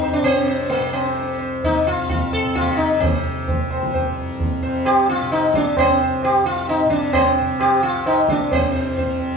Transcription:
Already playing: C2 F2 C3 D#4
0.02 C5
0.13 D4
0.22 C3 C4, tabla tin
0.46 C5
0.70 A#3, tabla tin
0.78 C3
0.93 C4, tabla na
1.16 C5, tabla tin
1.34 C2
1.39 C5
1.63 D#4, tabla tin, tabla ge
1.87 F2 F4
2.09 F4, tabla tin, tabla ge
2.32 A4, tabla na
2.44 C3
2.55 F4, tabla na, tabla ge
2.71 F4
2.77 D#4, tabla te
2.99 C3 C4, tabla tin, tabla ge
3.48 tabla tin, tabla ge
3.55 C2
3.70 C5, tabla na
3.83 tabla ke
3.93 C5, tabla tin, tabla ge
4.10 F2
4.40 tabla tin, tabla ge
4.62 C3 C5, tabla na
4.85 G4, tabla na
5.08 F4, tabla te
5.22 C3
5.31 D#4, tabla na
5.54 D4, tabla ke
5.76 C2 C4, tabla na, tabla ge
6.01 C5
6.23 G4, tabla na
6.31 F2
6.45 F4, tabla te
6.68 D#4, tabla na
6.85 C3
6.90 D4, tabla ke
7.13 C4, tabla na, tabla ge
7.38 C3 C5
7.60 G4, tabla na
7.83 F4, tabla te
7.95 C2
8.06 D#4, tabla na
8.29 D4, tabla ke
8.51 F2 C4 C5, tabla tin, tabla ge
8.72 C5
8.97 C5, tabla tin, tabla ge
9.06 C3
9.19 tabla na

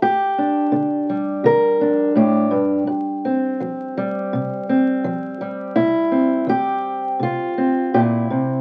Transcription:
0.02 G2 G4
0.38 D4
0.72 D3
1.09 G3
1.44 D3 A#4
1.81 D4
2.15 A2 G4
2.51 G2
2.87 F2
3.25 C4
3.60 F3
3.97 G3
4.33 C3
4.69 C4
5.04 F3
5.41 G3
5.76 C3 E4
6.11 C4
6.47 E3 G4
7.19 C3 F4
7.58 C4
7.94 A#2 E4 G4
8.30 C3

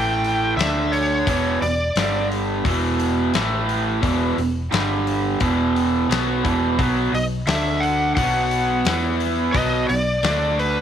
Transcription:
Already playing: A1 A2 E3 A3 G5
0.24 open hi-hat
0.56 D2 D3 A3 D4 E5, open hi-hat
0.61 snare
0.92 C#5, open hi-hat
1.27 E1 E2 B2 E3, kick, open hi-hat
1.61 E1 E2 B2 D5, open hi-hat
1.95 G1 G2 D3 G3, snare, open hi-hat
2.32 open hi-hat
2.65 E1 E2 B2 E3, kick, open hi-hat
3.00 open hi-hat
3.34 A1 A2 E3 A3, snare, open hi-hat
3.69 open hi-hat
4.02 E1 E2 B2 E3, kick, open hi-hat
4.37 E1 E2 B2, open hi-hat
4.71 G1 G2 D3 G3, snare, open hi-hat
5.07 open hi-hat
5.40 E1 E2 B2 E3, kick, open hi-hat
5.76 open hi-hat
6.09 B1 B2 F#3 B3, snare, open hi-hat
6.44 E1 E2 B2 E3, kick, open hi-hat
6.78 B1 B2 F#3 B3, kick, open hi-hat
7.12 B1 B2 F#3 D#5, open hi-hat
7.46 D2 D3 A3 D4 E5, snare, open hi-hat
7.80 F#5, open hi-hat
8.15 B1 B2 F#3 B3 F#5, kick, open hi-hat
8.51 open hi-hat
8.85 E2 E3 B3 E4, snare, open hi-hat
9.20 open hi-hat
9.52 B1 B2 F#3 B3 D#5, kick, open hi-hat
9.89 B1 B2 F#3 D5, open hi-hat
10.23 D2 D3 A3 D4, snare, open hi-hat
10.59 B4, open hi-hat

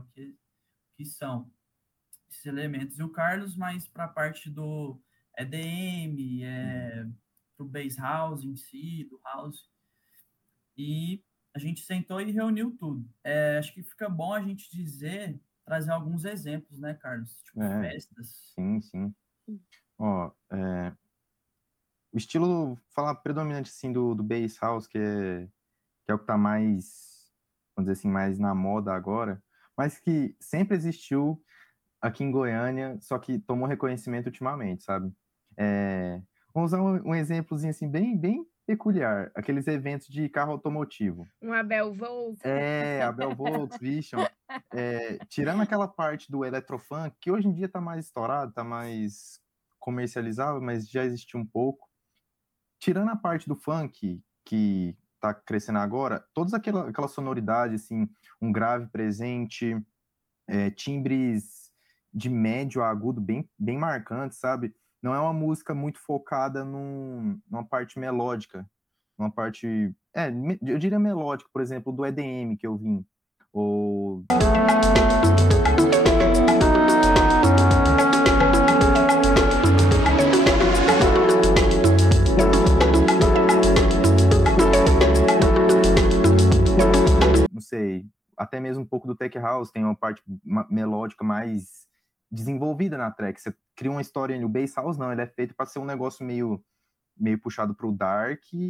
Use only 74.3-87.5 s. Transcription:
Already playing: E3 B3 C#4 A4 C#5
74.40 F#1 A3 G#4, kick, open hi-hat, shaker
74.55 E5, high conga
74.69 low woodblock, shaker
74.83 F#1, open hi-hat, shaker
74.95 A4, kick, snare, open hi-hat, shaker
75.10 open hi-hat
75.23 F#2 E4, high conga, shaker
75.37 open hi-hat, high bongo, low conga, shaker
75.50 G#4, kick, open hi-hat, shaker
75.65 C#2, open hi-hat, low woodblock
75.78 E4, low conga, shaker
75.92 C#5, open hi-hat, high bongo, shaker
76.06 F#1 E4 A4, kick, snare, open hi-hat, shaker
76.20 C#5, snare, high bongo, high conga
76.35 shaker
76.48 open hi-hat, high bongo, high conga, low woodblock, shaker
76.61 F#1 D#4 F#4, kick, open hi-hat, riser, shaker
76.75 F#4, high conga
76.88 F#4, shaker
77.03 F#1, open hi-hat, shaker
77.16 kick, snare, open hi-hat, shaker
77.30 open hi-hat
77.43 F#2 C#4 E4, shaker
77.57 open hi-hat, high bongo, shaker
77.71 kick, open hi-hat, shaker
77.85 C#2, open hi-hat, high bongo, low conga
77.98 C#5, high conga, low woodblock, shaker
78.13 C#4, open hi-hat, high bongo, shaker
78.26 F#1, kick, snare, open hi-hat, shaker
78.40 B4, high conga, low conga, low woodblock
78.53 E4, shaker
78.68 open hi-hat, high bongo, high conga, low woodblock, shaker
78.81 F#1 G#4, kick, open hi-hat, shaker
78.95 E5, open hi-hat, high conga
79.09 low woodblock, shaker
79.23 F#1, open hi-hat, shaker
79.36 A4, kick, snare, open hi-hat, shaker
79.51 open hi-hat
79.63 F#2 E4, high conga, shaker
79.78 open hi-hat, high bongo, low conga, shaker
79.91 G#4, kick, open hi-hat, shaker
80.05 C#2, open hi-hat, low woodblock
80.19 C#5, low conga, shaker
80.33 F#4, open hi-hat, high bongo, shaker
80.46 F#1 C#5, kick, snare, open hi-hat, shaker
80.61 F#4, snare, high bongo, high conga
80.75 shaker
80.88 A4, open hi-hat, high bongo, high conga, low woodblock, shaker
81.00 F#1 F#3 E4 F#4 A4, kick, open hi-hat, shaker
81.13 A3 F#4
81.29 F#4, shaker
81.39 F#4
81.43 F#1, open hi-hat, shaker
81.56 kick, snare, open hi-hat, shaker
81.71 open hi-hat
81.84 F#2 E4, shaker
81.99 open hi-hat, shaker
82.11 kick, open hi-hat, shaker
82.26 F#1, open hi-hat
82.37 F#3 E4 A4 C#5, shaker
82.53 C#4, open hi-hat, shaker
82.66 C#2, kick, open hi-hat, shaker
82.81 B4, snare, low woodblock
82.94 E4, shaker
83.08 open hi-hat, low woodblock, shaker
83.20 F#1 F#3 E4 G#4, kick, open hi-hat, shaker
83.24 A4
83.36 E5
83.49 low woodblock, shaker
83.63 F#1, open hi-hat, shaker
83.76 A4, kick, snare, open hi-hat, shaker
83.91 open hi-hat
84.04 F#2 E4, shaker
84.18 open hi-hat, shaker
84.31 G#4, kick, open hi-hat, shaker
84.46 F#1, open hi-hat, low woodblock
84.57 F#3 E4, shaker
84.61 A4
84.73 C#5, open hi-hat, shaker
84.86 C#2 A4, kick, open hi-hat, shaker
85.01 C#5, snare
85.15 shaker
85.28 open hi-hat, low woodblock, shaker
85.40 F#1 F#3 E4 F#4 A4, kick, open hi-hat, shaker
85.56 F#4
85.69 F#4, shaker
85.83 F#1, open hi-hat, shaker
85.97 kick, snare, open hi-hat, shaker
86.11 open hi-hat
86.24 F#2 E4, shaker
86.39 open hi-hat, shaker
86.52 kick, open hi-hat, shaker
86.66 F#1, open hi-hat
86.77 F#3 E4 A4 C#5, shaker
86.94 C#4, open hi-hat, shaker
87.07 C#2, kick, open hi-hat, shaker
87.21 B4, snare, low woodblock
87.34 E4, shaker

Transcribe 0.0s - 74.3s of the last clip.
o que, o que são esses elementos. E o Carlos mais para a parte do EDM, é, para o bass house em si, do house. E a gente sentou e reuniu tudo. É, acho que fica bom a gente dizer, trazer alguns exemplos, né, Carlos? Tipo, é, festas. Sim, sim. Ó, é, o estilo, falar predominante, assim, do, do bass house, que é, que é o que tá mais, vamos dizer assim, mais na moda agora, mas que sempre existiu aqui em Goiânia, só que tomou reconhecimento ultimamente, sabe? É, vamos usar um, um exemplozinho, assim, bem, bem peculiar, aqueles eventos de carro automotivo. Um Abel Volks. É, Abel Volks, Vision. É, tirando aquela parte do eletrofunk, que hoje em dia está mais estourado, está mais comercializável, mas já existiu um pouco. Tirando a parte do funk, que está crescendo agora, todas aquela, aquela sonoridade, assim, um grave presente, é, timbres de médio a agudo bem, bem marcantes, sabe? Não é uma música muito focada num, numa parte melódica, uma parte, é, eu diria melódica, por exemplo, do EDM que eu vim, ou,